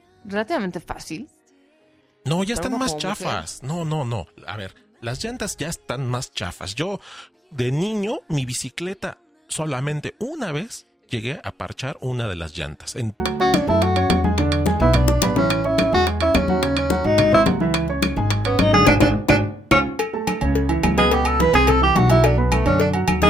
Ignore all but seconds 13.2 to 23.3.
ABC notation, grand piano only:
X:1
M:4/4
L:1/8
Q:1/4=214
K:C#m
V:1 name="Grand piano"
[F,Ff] [Ccc']2 [A,Aa]2 [Ccc']2 [G,Gg] | [=D,=D=d]2 [G,Gg] [B,Bb]2 [Dd=d'] [B,Bb] [E,Ee]- | [E,Ee] [Ccc']2 [G,Gg]2 [Ccc']2 [F,Ff] | [C,Cc]2 [F,Ff] [F,Ff]2 [^B,^B^b] [F,Ff] [E,Ee]- |
[E,Ee] [Ccc']2 [G,Gg]2 [Ccc']2 [=D,=D=d] | [=DFG] [DFG] z [DFG] z2 [C^EG] z | [K:A] z [A,Aa]2 [C,Cc]2 [E,Ee]2 [B,,B,B] | [B,,B,B]2 [E,Ee] [=C,=C=c]2 [E,Ee]2 [F,Ff]- |
[F,Ff] [B,Bb]2 [D,Dd]2 [F,Ff]2 [^D,^D^d] |]